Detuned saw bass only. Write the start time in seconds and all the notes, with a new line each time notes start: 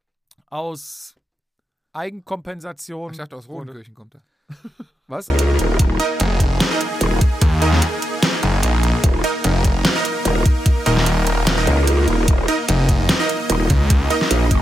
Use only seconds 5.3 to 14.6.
6.20 F1
7.41 D#2
8.43 F#1
8.63 A#1
9.44 F1
10.86 D#1
12.68 F1
13.70 C#2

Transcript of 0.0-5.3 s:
aus Eigenkompensation. Ich dachte, aus Rodenkirchen kommt er. Was?